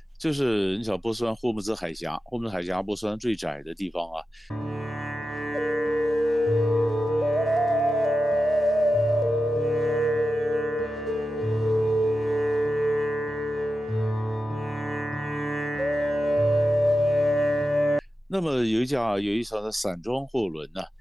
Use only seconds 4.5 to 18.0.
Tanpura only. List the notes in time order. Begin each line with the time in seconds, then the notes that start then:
Already playing: D2 A2 D3
4.61 D3
5.22 D3
5.85 D2
6.46 A2
7.08 D3
7.69 D3
8.31 D2
8.93 A2
9.55 D3
10.15 D3
10.78 D2
11.41 A2
12.03 D3
12.65 D3
13.27 D2
13.88 A2
14.50 D3
15.12 D3
15.74 D2
16.36 A2
16.98 D3
17.61 D3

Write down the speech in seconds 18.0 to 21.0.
那么有一架有一艘的散装货轮呢，